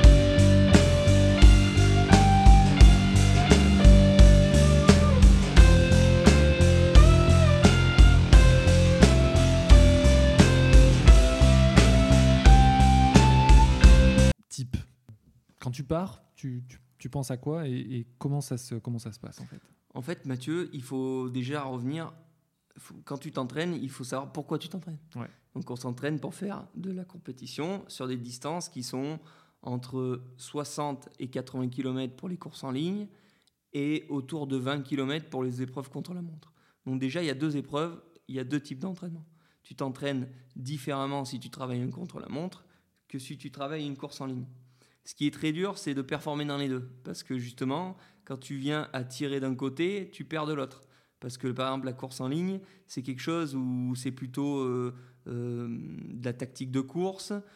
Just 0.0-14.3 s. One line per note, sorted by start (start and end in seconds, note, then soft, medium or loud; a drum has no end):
0.00 0.28 G1 medium
0.00 0.70 G2 medium
0.00 0.39 D3 medium
0.00 0.37 G3 loud
0.00 0.68 D5 medium
0.00 kick loud
0.00 open hi-hat medium
0.38 0.62 G1 medium
0.38 0.71 D3 medium
0.38 0.72 G3 medium
0.38 open hi-hat medium
0.69 0.97 F1 medium
0.69 2.10 G2 medium
0.69 1.07 D3 medium
0.69 1.38 D5 medium
0.73 1.06 G3 medium
0.73 snare loud
0.73 open hi-hat medium
1.06 1.32 G1 medium
1.06 1.76 D3 medium
1.06 1.74 G3 medium
1.06 open hi-hat medium
1.38 1.66 G1 medium
1.38 2.11 F5 loud
1.38 open hi-hat medium
1.42 kick loud
1.75 2.01 G1 medium
1.75 2.10 D3 medium
1.75 2.11 G3 medium
1.75 open hi-hat medium
2.10 2.35 G1 medium
2.10 2.80 G2 medium
2.10 2.80 D3 medium
2.10 2.81 G3 medium
2.10 2.59 G5 loud
2.10 snare loud
2.10 open hi-hat medium
2.46 2.70 G1 medium
2.46 kick medium
2.46 open hi-hat medium
2.65 snare soft
2.78 3.05 G1 medium
2.78 3.48 G2 medium
2.78 3.16 D3 loud
2.78 3.45 F5 loud
2.78 kick loud
2.78 open hi-hat medium
2.82 3.14 G3 loud
3.14 3.39 G1 medium
3.14 3.48 D3 medium
3.14 3.50 G3 medium
3.14 open hi-hat medium
3.34 snare soft
3.46 3.74 D2 medium
3.46 4.18 G2 medium
3.46 3.85 D3 medium
3.46 3.80 F5 loud
3.46 open hi-hat medium
3.51 3.83 G3 medium
3.51 snare loud
3.81 4.09 G1 medium
3.81 4.50 G3 medium
3.81 5.16 D5 medium
3.81 kick medium
3.85 4.53 D3 medium
3.85 open hi-hat medium
4.19 4.43 G1 medium
4.19 kick loud
4.19 open hi-hat medium
4.52 4.78 D2 medium
4.52 4.87 D3 medium
4.52 4.88 G3 medium
4.52 open hi-hat medium
4.87 5.37 E1 medium
4.87 5.54 G2 medium
4.87 5.55 D3 medium
4.87 5.55 G3 medium
4.87 snare loud
4.87 open hi-hat medium
5.22 kick medium
5.22 open hi-hat medium
5.41 snare soft
5.56 5.81 F1 medium
5.56 6.25 F2 medium
5.56 5.92 C3 medium
5.56 5.90 F3 loud
5.56 6.24 C5 medium
5.56 kick loud
5.56 open hi-hat medium
5.91 6.15 F1 medium
5.91 6.25 C3 medium
5.91 6.26 F3 medium
5.91 open hi-hat medium
6.25 6.50 D2 loud
6.25 7.63 F2 medium
6.25 6.60 C3 medium
6.25 6.58 F3 medium
6.25 6.96 C5 medium
6.25 snare loud
6.25 open hi-hat medium
6.59 6.84 F1 medium
6.59 7.29 C3 medium
6.59 7.27 F3 medium
6.59 open hi-hat medium
6.95 7.19 F1 medium
6.95 7.48 E5 medium
6.95 kick loud
6.95 open hi-hat medium
7.28 7.53 F1 medium
7.28 7.63 C3 medium
7.28 7.64 F3 medium
7.28 open hi-hat medium
7.48 7.63 D5 medium
7.63 7.88 F1 loud
7.63 8.30 F2 medium
7.63 8.31 C3 medium
7.63 8.32 F3 medium
7.63 8.11 F5 loud
7.63 snare loud
7.63 open hi-hat medium
7.98 8.22 F1 medium
7.98 kick medium
7.98 open hi-hat medium
8.31 8.57 F1 loud
8.31 9.00 F2 medium
8.31 8.67 C3 loud
8.31 8.65 F3 loud
8.31 9.04 C5 medium
8.31 kick loud
8.31 open hi-hat medium
8.66 8.91 F1 medium
8.66 9.01 C3 medium
8.66 9.01 F3 medium
8.66 open hi-hat medium
9.00 9.25 C2 loud
9.00 9.70 F2 medium
9.00 9.36 C3 medium
9.00 9.34 F3 medium
9.00 9.66 E5 medium
9.00 snare loud
9.00 open hi-hat medium
9.35 9.59 F1 medium
9.35 10.05 C3 medium
9.35 10.03 F3 medium
9.35 open hi-hat medium
9.69 9.94 F1 medium
9.69 10.42 D5 medium
9.69 kick loud
9.69 open hi-hat medium
10.04 10.28 C2 medium
10.04 10.38 C3 medium
10.04 10.40 F3 medium
10.04 open hi-hat medium
10.38 11.08 F1 loud
10.38 11.06 F2 medium
10.38 11.06 C3 medium
10.38 11.06 F3 medium
10.38 10.87 C5 medium
10.38 snare loud
10.38 open hi-hat medium
10.73 kick medium
10.73 open hi-hat medium
10.91 snare soft
11.07 11.32 C2 medium
11.07 11.75 C3 medium
11.07 11.42 G3 medium
11.07 11.40 C4 loud
11.07 11.76 E5 loud
11.07 kick loud
11.07 open hi-hat medium
11.41 11.66 C2 medium
11.41 11.76 G3 medium
11.41 11.78 C4 medium
11.41 open hi-hat medium
11.76 12.00 A#1 loud
11.76 13.13 C3 medium
11.76 12.12 G3 medium
11.76 12.10 C4 medium
11.76 12.47 E5 medium
11.76 snare loud
11.76 open hi-hat medium
12.10 12.35 C2 loud
12.10 12.81 G3 medium
12.10 12.79 C4 medium
12.10 open hi-hat medium
12.45 12.70 C2 medium
12.45 13.14 G5 loud
12.45 kick loud
12.45 open hi-hat medium
12.79 13.04 C2 medium
12.79 13.14 G3 soft
12.79 13.15 C4 medium
12.79 open hi-hat medium
13.14 13.39 C2 medium
13.14 13.81 C3 medium
13.14 13.82 G3 medium
13.14 13.83 C4 medium
13.14 13.62 A5 loud
13.14 snare loud
13.14 open hi-hat medium
13.49 13.73 C2 medium
13.49 kick medium
13.49 open hi-hat medium
13.82 14.08 C2 loud
13.82 14.32 C3 medium
13.82 14.17 G3 medium
13.82 14.16 C4 loud
13.82 14.32 C5 medium
13.82 kick loud
13.82 open hi-hat medium
14.17 14.32 C2 medium
14.17 14.32 G3 medium
14.17 14.32 C4 medium
14.17 open hi-hat medium